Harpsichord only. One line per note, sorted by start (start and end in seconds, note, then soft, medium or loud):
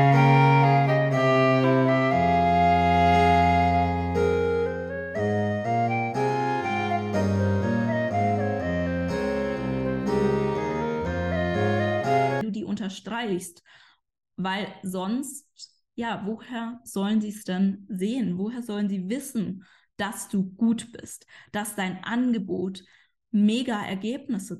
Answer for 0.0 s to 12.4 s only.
0.00 1.08 C#3 medium
0.13 0.84 A#3 soft
0.13 0.85 F4 soft
1.11 2.08 C3 medium
1.11 2.09 C4 soft
2.12 4.91 F2 medium
3.13 3.86 G#3 soft
3.13 3.86 C4 soft
4.15 4.87 G#3 soft
4.15 4.87 C4 soft
5.16 5.61 G#2 soft
5.65 6.10 A#2 soft
6.14 6.60 C3 soft
6.14 6.85 G#3 soft
6.14 6.86 C4 soft
6.64 7.09 G#2 soft
7.13 7.58 G2 soft
7.13 8.07 A#3 soft
7.13 8.08 C#4 soft
7.13 8.08 D#4 soft
7.62 8.07 A#2 soft
8.11 8.56 G#2 soft
8.60 9.05 F2 soft
9.09 9.54 C#2 soft
9.09 9.79 G#3 soft
9.09 9.80 C4 soft
9.09 9.80 D#4 soft
9.57 10.02 C2 soft
10.06 10.52 C#2 soft
10.06 10.78 G#3 soft
10.06 10.78 C4 soft
10.06 10.78 D#4 soft
10.56 11.01 D#2 soft
11.05 11.51 F2 soft
11.54 12.00 G#2 soft
12.04 12.41 C3 soft
12.04 12.39 G#3 soft
12.04 12.39 C4 soft
12.04 12.41 F4 soft